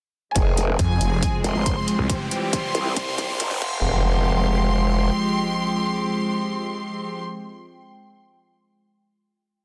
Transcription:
0.36 wobble bass F1, string section F3 G#3 C4 G#4, ambient pad F4, violin section G#4 G#5, kick, closed hi-hat, riser
0.45 ambient pad G#3
0.57 closed hi-hat
0.79 detuned saw bass F2, violin section G#4 G#5, kick, closed hi-hat
1.01 detuned saw bass F1, closed hi-hat
1.14 ambient pad G5
1.23 kick, closed hi-hat
1.44 wobble bass F1, violin section C5 C6, closed hi-hat
1.55 wobble bass G1
1.66 kick, closed hi-hat
1.88 closed hi-hat
1.99 detuned saw bass C2
2.09 string section E3 G3 C4 G4, ambient pad E4, violin section C5 C6, kick, closed hi-hat
2.31 closed hi-hat
2.45 ambient pad C5
2.53 violin section C5 C6, kick, closed hi-hat
2.75 wobble bass C2, closed hi-hat
2.96 detuned saw bass C2, kick, closed hi-hat
3.18 kick, closed hi-hat
3.40 wobble bass G1, kick, closed hi-hat
3.51 kick
3.62 wobble bass F1, string section F3 G#3 C4 G4, ambient pad F4, violin section C6, kick, crash, impact
3.68 ambient pad G#3
3.97 ambient pad G5

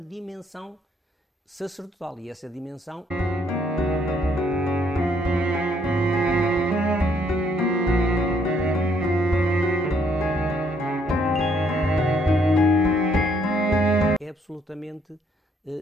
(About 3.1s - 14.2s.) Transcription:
Already playing: cello F3, harp C#4 F4 G#4
3.19 upright bass F#2, harp F#4
3.49 cello D#3, harp A#3
3.77 upright bass C#2, harp F#4
4.08 harp C#4
4.22 upright bass C#2
4.37 cello C#3, harp F#4
4.51 upright bass F#2
4.66 harp C#4
4.95 upright bass F2, cello F3, harp F4
5.25 upright bass F2, harp C#4
5.54 harp G#4
5.83 upright bass G#1, cello F3, harp C#4
6.13 harp G#4
6.27 upright bass G#1
6.43 harp C#4
6.56 upright bass F2
6.71 cello G#3, harp G#4
7.00 upright bass D#2, cello F#3, harp C#4
7.29 upright bass D#2, harp F#4
7.58 cello F3, harp A#3
7.87 upright bass A#1, harp F#4
8.17 harp C#4
8.30 upright bass A#1
8.45 cello D#3, harp F#4
8.59 upright bass F2
8.73 cello F#3, harp C#4
9.01 upright bass F#2, cello F3, harp F4
9.32 upright bass F#2, harp C#4
9.62 harp F#4
9.85 cello D3
9.90 upright bass C#2, cello D#3, harp C#4
10.21 harp G#4
10.35 upright bass C#2
10.50 harp C#4
10.80 cello C#3, harp G#4
11.08 upright bass F#2, cello D#3, harp C4, frame drum
11.36 upright bass F#2, harp G#4, crotales F7
11.41 crotales G#7
11.69 harp C4
11.83 upright bass F#2
11.97 upright bass C3, harp F#4, frame drum
12.26 upright bass F#2, harp D#4
12.56 cello F#3, harp G#4, frame drum
12.85 upright bass F#3, harp C4
13.14 upright bass F#3, harp G#4, crotales C7, frame drum
13.43 cello G#3, harp C4
13.71 upright bass F#2, harp G#4
14.01 upright bass D#2, harp C4, frame drum

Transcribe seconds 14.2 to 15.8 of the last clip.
é absolutamente eh,